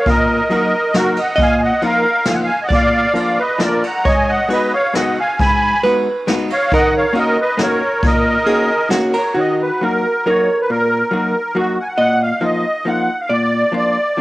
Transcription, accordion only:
0.07 A#4 D#5
0.51 A#4 D#5
0.96 F#4 A#4
1.19 D#5 F#5
1.41 F5 G#5
1.62 D#5 F#5
1.85 A#4 F5
2.28 F5 G#5
2.34 F#5
2.43 F5 G#5
2.63 D#5 F#5
2.72 D5 F5
3.19 D5 F5
3.39 B4 D#5
3.63 A#4 D5
3.85 F#5 A#5
4.07 D#5 G#5
4.28 D#5 F#5
4.52 B4 D#5
4.74 C#5 F5
4.96 D#5 F#5
5.19 F5 G#5
5.40 G#5 B5
6.53 C#5 F5
6.74 D#5 F#5
6.97 C#5 F5
7.18 A#4 D#5
7.41 B4 D#5
7.62 A#4 C#5
8.05 A#4 D#5
9.18 C#5
9.39 D#5
9.62 B4
9.84 A#4
10.29 C#5
10.61 B4
10.71 A#4
11.14 A#4
11.57 F#4
11.80 F#5 G#5
11.88 F#5
12.00 F#5
12.22 F5
12.43 D#5
12.88 F#5
13.21 F5
13.33 D5
13.77 D5

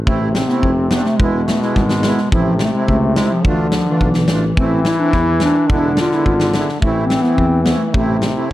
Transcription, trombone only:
0.06 C3
1.19 B2
2.32 C3
3.44 D3
4.57 E3
5.68 D3
6.82 E3
7.94 C3
8.49 D3

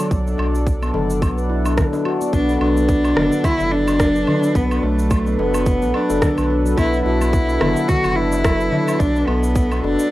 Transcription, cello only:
2.33 D4
2.61 D4
3.44 E4
3.72 D4
4.56 B3
4.83 A3
5.39 B3
5.95 D4
6.77 E4
7.05 E4
7.89 F#4
8.16 E4
9.00 D4
9.27 B3
9.82 D4

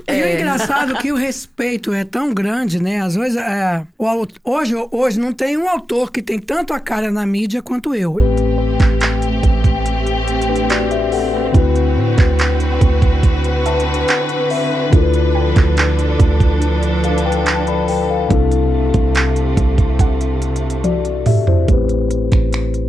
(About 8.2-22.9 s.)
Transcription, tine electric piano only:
Already playing: A2 A3 C4
8.20 G4 B4
10.49 D4 B4
10.70 F#4 D5
10.92 G4 E5
11.13 A4 F#5
11.34 B4 G5
11.52 D3 C4 E4
11.57 F#4 B4
13.66 A5
14.09 F#5
14.51 E5
14.90 D3 D4 E4 F4
14.95 A4 A#4
15.03 B4
17.05 A4 F5
17.26 B4 G5
17.47 A5
17.68 D5 B5
17.89 B4 G5
18.10 A4 F5
18.28 C3 C4 D4
18.32 E4 A4
20.85 F#4 D5
21.27 G4 E5
21.48 E4 C5
21.66 A2 A3 B3
21.71 G4 B4
21.76 C4

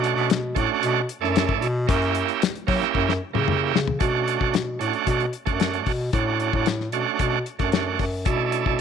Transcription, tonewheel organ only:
Already playing: A3 C#4 D4 F#4
0.55 A3 C#4 D4 F#4
1.21 A3 C#4 D4 E4
1.87 A#3 C#4 E4 G4
2.67 A#3 C#4 E4 G4
3.33 A#3 C#4 E4 G4
3.99 A3 C#4 D4 F#4
4.79 A3 C#4 D4 F#4
5.45 A3 C#4 D4 F#4
6.13 A3 C#4 D4 F#4
6.93 A3 C#4 D4 F#4
7.59 A3 C#4 D4 F#4
8.25 A3 C#4 D4 E4

